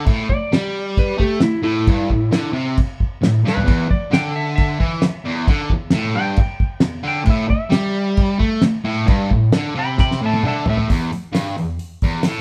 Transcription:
0.06 distorted electric guitar A2, kick, crash
0.29 electric slide guitar D5, muted distorted electric guitar stroke, kick
0.52 distorted electric guitar G3, snare, crash
0.97 electric slide guitar B4, kick, crash
1.18 distorted electric guitar A3, electric slide guitar G4, kick
1.40 electric slide guitar E4, muted distorted electric guitar stroke, snare, crash
1.62 distorted electric guitar A2, electric slide guitar E4
1.87 distorted electric guitar G2, kick, crash
2.10 distorted electric guitar A2, kick
2.31 distorted electric guitar D3, snare, crash
2.53 distorted electric guitar C3
2.77 kick, crash
3.00 kick
3.22 distorted electric guitar A2, snare, crash
3.45 distorted electric guitar G2, electric slide guitar B4, snare
3.57 floor tom
3.65 distorted electric guitar E2, kick, crash
3.89 electric slide guitar D5, muted distorted electric guitar stroke, kick
4.11 distorted electric guitar D3, electric slide guitar G5, snare, crash
4.36 electric slide guitar E5
4.56 electric slide guitar E5, kick, crash
4.80 distorted electric guitar E3, kick
5.02 muted distorted electric guitar stroke, snare, crash
5.25 distorted electric guitar E2
5.48 distorted electric guitar D3, kick, crash
5.70 distorted electric guitar E2, kick
5.90 distorted electric guitar A2, snare, crash
6.14 distorted electric guitar G2, electric slide guitar G5
6.36 kick, crash
6.60 kick
6.80 distorted electric guitar E2, snare, crash
7.03 distorted electric guitar D3
7.08 electric slide guitar G5
7.25 distorted electric guitar A2, kick, crash
7.30 electric slide guitar E5
7.48 electric slide guitar E5, muted distorted electric guitar stroke, kick
7.70 distorted electric guitar G3, snare, crash
8.17 kick, crash
8.39 distorted electric guitar A3, kick
8.62 muted distorted electric guitar stroke, snare, crash
8.84 distorted electric guitar A2
9.06 distorted electric guitar G2, kick, crash
9.31 distorted electric guitar A2, kick
9.52 distorted electric guitar D3, snare, crash
9.75 distorted electric guitar C3, electric slide guitar G5 B5
9.98 electric slide guitar G5 B5, kick, snare
10.11 snare
10.21 distorted electric guitar A2, electric slide guitar E5
10.26 electric slide guitar A5
10.34 high tom
10.43 distorted electric guitar D3, electric slide guitar E5, mid tom
10.48 electric slide guitar A5
10.66 distorted electric guitar A2, electric slide guitar E5, floor tom
10.77 floor tom
10.89 distorted electric guitar E2, kick, open hi-hat
11.13 muted distorted electric guitar stroke, open hi-hat
11.33 distorted electric guitar G2, snare, open hi-hat
11.57 distorted electric guitar E2, open hi-hat
11.79 open hi-hat
12.02 distorted electric guitar E2, kick, open hi-hat
12.23 distorted electric guitar A2, snare, open hi-hat

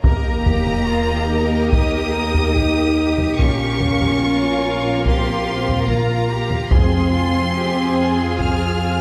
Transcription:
0.03 double bass section D#2, trombone section A#3, french horn section A#3, viola section A#3 G4, violin section A#4 D#5 A#5, cello section A#4, taiko, sub drop
0.46 cello section G4, taiko low
0.67 taiko low
0.88 cello section F4
1.30 cello section D#4
1.71 french horn section D#4, trombone section D#4, cello section G4, violin section D#6, taiko
2.14 cello section A#4
2.35 taiko low
2.56 cello section G4, taiko
3.18 taiko low
3.38 double bass section A#1, viola section A#3 F4, french horn section C#4, trombone section C#4, violin section A#4 F5 C#6, taiko
3.81 taiko low
4.02 taiko low
4.23 cello section F4
5.06 trombone section C4, french horn section C4, cello section G4, violin section C6, taiko
5.68 taiko low
5.87 trombone section A#3, french horn section A#3, cello section F4, violin section A#5, taiko
6.30 cello section G4
6.50 taiko low
6.70 timpani F2, double bass section F2, trombone section C4, viola section C4 F4, french horn section C4, cello section G#4, violin section G#4 G#5 C6, taiko
7.13 cello section F4
7.54 cello section G4
7.96 cello section G#4
8.38 trombone section F4, french horn section F4, violin section F6, taiko

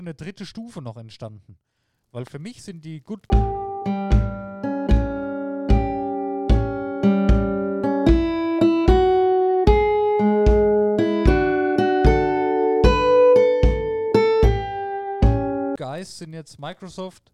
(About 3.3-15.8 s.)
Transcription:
Already playing: steel-string acoustic guitar G4
3.32 steel-string acoustic guitar A2, kick
3.86 steel-string acoustic guitar G3
4.10 steel-string acoustic guitar A2, kick
4.63 steel-string acoustic guitar C#4
4.89 steel-string acoustic guitar A2 C#4, kick
5.69 steel-string acoustic guitar A2 G4, kick
6.50 steel-string acoustic guitar A2 C#4, kick
7.03 steel-string acoustic guitar G3
7.29 steel-string acoustic guitar A2, kick
7.83 steel-string acoustic guitar C#4
8.06 steel-string acoustic guitar E2 E4, kick
8.61 steel-string acoustic guitar E4
8.88 steel-string acoustic guitar E2 F#4, kick
9.67 steel-string acoustic guitar E2 G#4, kick
10.19 steel-string acoustic guitar G#3
10.46 steel-string acoustic guitar E2, kick
10.98 steel-string acoustic guitar E4
11.26 steel-string acoustic guitar D3 D4 F#4, kick
11.78 steel-string acoustic guitar F#4
12.05 steel-string acoustic guitar D3 A4, kick
12.84 steel-string acoustic guitar D3 B4, kick
13.36 steel-string acoustic guitar A4
13.63 steel-string acoustic guitar D3, kick
14.14 steel-string acoustic guitar A4
14.42 steel-string acoustic guitar A2 G4, kick
15.22 steel-string acoustic guitar A2 C#4, kick

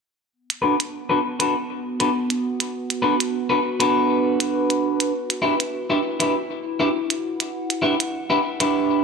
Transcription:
0.33 ambient pad B3
0.50 closed hi-hat
0.62 clean electric guitar D4 F#4 A4 B4
0.80 closed hi-hat
1.09 clean electric guitar D4 F#4 A4 B4
1.25 ambient pad F#4
1.40 clean electric guitar D4 F#4 A4 B4, closed hi-hat
2.00 clean electric guitar D4 F#4 A4 B4, ambient pad B4, closed hi-hat
2.30 closed hi-hat
2.60 closed hi-hat
2.90 closed hi-hat
3.02 clean electric guitar D4 F#4 A4 B4
3.20 closed hi-hat
3.50 clean electric guitar D4 F#4 A4 B4
3.80 clean electric guitar D4 F#4 A4 B4, closed hi-hat
4.40 closed hi-hat
4.70 closed hi-hat
5.00 closed hi-hat
5.13 ambient pad E4
5.30 closed hi-hat
5.42 clean electric guitar D4 E4 G4 B4
5.60 closed hi-hat
5.90 clean electric guitar D4 E4 G4 B4
6.20 clean electric guitar D4 E4 G4 B4, closed hi-hat
6.80 clean electric guitar D4 E4 G4 B4
7.02 ambient pad F#5
7.10 closed hi-hat
7.40 closed hi-hat
7.70 closed hi-hat
7.82 clean electric guitar D4 E4 G4 B4
8.00 closed hi-hat
8.30 clean electric guitar D4 E4 G4 B4
8.60 clean electric guitar D4 E4 G4 B4, closed hi-hat

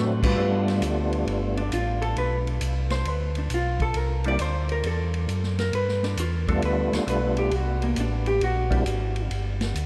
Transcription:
Already playing: tonewheel organ A2 F#3 A3 C4 D4 F#4
0.23 hollow-body jazz guitar G3 D4 F4 B4, kick, crash
0.37 tonewheel organ G2 G3 A3 B3 D4 F4
0.68 snare, ride
0.81 tonewheel organ D2, hi-hat pedal, ride
1.13 ride
1.26 tonewheel organ G1, ride
1.57 hollow-body jazz guitar D4, ride
1.72 tonewheel organ A1, hollow-body jazz guitar F4, hi-hat pedal, ride
2.02 hollow-body jazz guitar A4, ride
2.16 tonewheel organ B1, hollow-body jazz guitar B4, ride
2.47 ride
2.61 tonewheel organ C2, hi-hat pedal, ride
2.90 hollow-body jazz guitar C5, snare, ride
3.05 tonewheel organ D2, hollow-body jazz guitar B4, ride
3.35 hollow-body jazz guitar D4, ride
3.50 tonewheel organ B1, hi-hat pedal, ride
3.54 hollow-body jazz guitar F4
3.80 hollow-body jazz guitar A4, kick, ride
3.94 tonewheel organ C2, hollow-body jazz guitar A#4, ride
4.24 tonewheel organ G3 A#3 C4 D4 E4, hollow-body jazz guitar D5, ride
4.39 tonewheel organ D2, hollow-body jazz guitar C5, hi-hat pedal, ride
4.69 hollow-body jazz guitar A#4, ride
4.83 tonewheel organ E2, hollow-body jazz guitar A4, ride
5.14 ride
5.28 tonewheel organ F#2, hi-hat pedal, ride
5.43 snare
5.58 hollow-body jazz guitar A#4, snare, ride
5.73 tonewheel organ G2, hollow-body jazz guitar B4, ride
5.88 snare
6.03 hollow-body jazz guitar D4, snare, ride
6.17 tonewheel organ E2, hollow-body jazz guitar F4, hi-hat pedal, ride
6.47 tonewheel organ G3 A3 B3 D4 F4, hollow-body jazz guitar A4, kick, ride
6.62 tonewheel organ D2, hollow-body jazz guitar B4, ride
6.92 tonewheel organ D2, hollow-body jazz guitar C5, snare, ride
7.06 tonewheel organ B1 G3 A3 B3 D4 F4, hollow-body jazz guitar B4, hi-hat pedal, ride
7.37 hollow-body jazz guitar G4, ride
7.51 tonewheel organ C2, ride
7.55 hollow-body jazz guitar F#4
7.82 hollow-body jazz guitar A#3, ride
7.96 tonewheel organ A1, hi-hat pedal, ride
8.00 hollow-body jazz guitar D4
8.26 hollow-body jazz guitar G4, ride
8.41 tonewheel organ A#1, hollow-body jazz guitar F#4, ride
8.70 tonewheel organ G3 A#3 C4 D4 E4, kick, ride
8.85 tonewheel organ G#1, hi-hat pedal, ride
9.16 ride
9.30 tonewheel organ G1, ride
9.61 snare, ride
9.75 tonewheel organ D2, hi-hat pedal, ride

